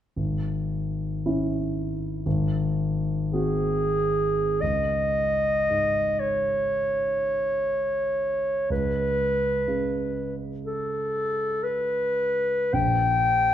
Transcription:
0.16 G#1
1.26 C#4 E4
2.26 G#1
3.33 C4 F#4 G#4
4.61 C#2 D#5
5.70 G#2
6.20 C#5
8.70 C#2 B4
9.68 C#3
10.65 A4
11.63 B4
12.73 A#1 G5

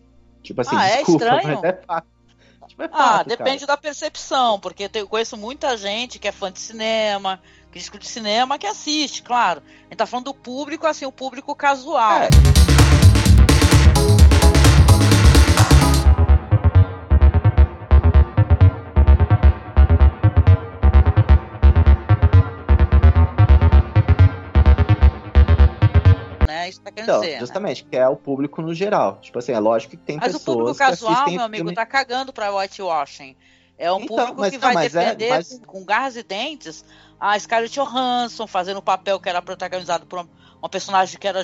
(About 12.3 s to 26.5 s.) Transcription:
Already playing: C#3
12.32 C#2, kick, closed hi-hat, tambourine
12.45 E2, closed hi-hat
12.55 C#2, closed hi-hat, tambourine, high conga
12.68 C#2, snare, tambourine
12.79 G#2, snare, clap, closed hi-hat, tambourine
12.91 E2, snare, high conga
13.02 F#2 G#2, kick, closed hi-hat, tambourine
13.15 snare, tambourine
13.25 G#2, kick, closed hi-hat, tambourine, high conga
13.38 C#2, low conga
13.49 C#2, snare, closed hi-hat, tambourine
13.62 E2, snare, closed hi-hat, tambourine, high conga
13.72 C#2 G#2, snare, clap, closed hi-hat, tambourine
13.85 C#2, kick
13.95 C#4 E4 G#4, closed hi-hat, tambourine, high conga
14.08 G#2, tambourine
14.19 C#2, kick, closed hi-hat, tambourine
14.31 E2, snare, tambourine
14.42 C#2 C#4 E4 G#4, closed hi-hat, tambourine, high conga
14.55 C#2, snare, tambourine
14.65 G#2, snare, clap, closed hi-hat, tambourine
14.78 E2, kick, tambourine, high conga
14.88 F#2 G#2 C#4 E4 G#4, closed hi-hat, tambourine
15.01 snare, tambourine
15.12 snare, closed hi-hat, tambourine, high conga
15.24 C#2, snare, tambourine, low conga
15.35 C#2, snare, closed hi-hat, tambourine
15.47 E2, snare, tambourine, high conga
15.58 G#2, clap, closed hi-hat, tambourine
15.71 C#2 C#3, snare, closed hi-hat, tambourine
15.81 C#2 C#4 E4 G#4, snare, tambourine, high conga
15.94 closed hi-hat, tambourine
16.05 C#2
16.18 E2
16.28 C#2
16.51 G#2
16.64 E2
16.74 F#2
17.10 C#2
17.21 C#2
17.34 E2
17.44 G#2
17.57 C#2
17.91 C#2
18.03 E2
18.14 C#2
18.37 G#2
18.50 E2
18.60 F#2
18.96 C#2
19.07 C#2
19.19 E2
19.30 G#2
19.43 C#2
19.77 C#2
19.89 E2
20.00 C#2
20.23 G#2
20.36 E2
20.47 F#2
20.83 C#2
20.93 C#2
21.06 E2
21.16 G#2
21.29 C#2
21.62 C#2
21.75 E2
21.86 C#2
22.09 G#2
22.22 E2
22.33 F#2
22.69 C#2
22.79 C#2
22.92 C#2
23.03 D#2
23.15 E2
23.38 G#2
23.48 C#2
23.61 E2
23.72 C#2
23.95 G#2
24.08 E2
24.19 F#2
24.55 C#2
24.66 C#2
24.78 E2
24.89 G#2
25.01 C#2
25.35 C#2
25.48 E2
25.58 C#2
25.82 G#2
25.94 E2
26.05 F#2
26.41 C#2

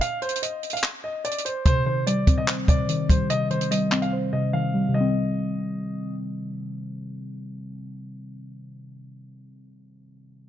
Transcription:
0.01 F5, closed hi-hat
0.22 C5, closed hi-hat
0.29 closed hi-hat
0.35 closed hi-hat
0.42 D#5, closed hi-hat
0.63 closed hi-hat
0.70 F5, closed hi-hat
0.77 closed hi-hat
0.83 clap, closed hi-hat
1.04 D#5
1.25 D5, closed hi-hat
1.31 closed hi-hat
1.38 closed hi-hat
1.45 C5, closed hi-hat
1.66 C3 C5, kick, closed hi-hat
1.86 D#3 C5
2.07 G3 D5, closed hi-hat
2.27 C4, kick, closed hi-hat
2.38 D#5
2.48 C5, clap, closed hi-hat
2.68 C3 D5, kick, closed hi-hat
2.88 D#3, closed hi-hat
3.09 G3 C5, kick, closed hi-hat
3.30 C3 D#5, closed hi-hat
3.50 D#3 C5, closed hi-hat
3.61 closed hi-hat
3.71 G3 D#5, closed hi-hat
3.92 C4, clap, closed hi-hat
4.02 F5, closed hi-hat
4.13 C5
4.33 C3 D#5
4.53 D#3 F5
4.74 G3
4.88 C3 D#3
4.94 G3 D#5
5.00 C4

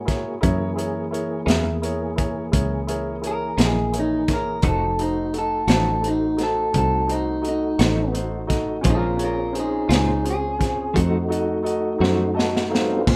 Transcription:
Already playing: G#2 A#3 F#4 G#4
0.05 E4 G#4 A#4 C#5, kick, closed hi-hat
0.10 snare
0.41 F#2 E3 A#3 E4 G#4 A#4 C#5, kick, closed hi-hat
0.76 E4 G#4 A#4 C#5, closed hi-hat
1.11 E4 G#4 A#4 C#5, closed hi-hat
1.46 E2 F#2 E3 A#3 C#4 E4 G#4 A#4 E5, closed hi-hat
1.50 snare
1.82 E4 G#4 A#4 C#5, closed hi-hat
2.16 E4 G#4 A#4 C#5, kick, closed hi-hat
2.52 C#2 E4 G#4 A#4 C#5, kick, closed hi-hat
2.87 E4 G#4 A#4 C#5, closed hi-hat
3.22 E4 G#4 A#4 C#5, closed hi-hat
3.27 A#4
3.58 A#1 F#2 E3 A#3 C#4 E4 G#4 A#4 D#5, snare, closed hi-hat
3.65 G#4
3.93 E4 G#4 A#4 C#5, closed hi-hat
4.00 D#4
4.28 E4 G#4 A#4 C#5, kick, snare, closed hi-hat
4.33 A#4
4.62 F1 F3 A3 D#4 F#4 A4 C5, kick, closed hi-hat
4.68 A4
4.99 D#4 F#4 A4 C5, closed hi-hat
5.33 D#4 F#4 A4 D#5, closed hi-hat
5.39 A4
5.67 A1 F3 A3 D#4 F#4 A4 C5, snare, closed hi-hat
5.74 A4
6.01 D#4 F#4 A4 C5, closed hi-hat
6.08 D#4
6.37 D#4 F#4 A4 C5, snare, closed hi-hat
6.43 A4
6.72 C2 D#4 F#4 A4 C5, kick, closed hi-hat
6.78 A4
7.07 D#4 F#4 A4 C5, closed hi-hat
7.12 D#4
7.42 D#4 F#4 A4 D#5, closed hi-hat
7.49 D#4
7.78 A1 F3 A3 D#4 F#4 A4 C5, snare, closed hi-hat
8.12 D#4 F#4 A4 C5, closed hi-hat
8.47 D#4 F#4 A4 D#5, kick, closed hi-hat
8.51 snare
8.81 A#1 A#2 C4 C#4 F4 G#4 C5, kick, closed hi-hat
8.85 G#3 C#4 F4
8.90 F4 A#4
9.17 C#4 F4 G#4 C#5, closed hi-hat
9.23 F4 A#4
9.53 C#4 F4 G#4 C5, closed hi-hat
9.59 D#4 G#4
9.88 C#2 A#2 G#3 C#4 F4 G#4 C5, closed hi-hat
9.92 D#4 G#4, snare
10.25 C#4 F4 G#4 C5, closed hi-hat
10.30 G#4
10.59 C#4 F4 G#4 C5, kick, snare, closed hi-hat
10.93 F2 F3 A3 D#4 F#4 A4 C5, kick, closed hi-hat
11.29 D#4 F#4 A4 D#5, closed hi-hat
11.63 D#4 F#4 A4 D#5, closed hi-hat
11.98 F#2 A3 D#4 F#4 A4 C5
12.03 F3, snare
12.34 D#4 F#4 A4 D#5 A5
12.39 snare
12.57 snare
12.70 D#4 F#4 A4 C5 F5
12.75 G3, snare
12.79 A3 B3
12.84 C4 D4
12.90 E4 F4
12.96 G4 A4
13.02 B4 C5
13.06 A#2 C#3 G#3 C4 G#4, kick, crash

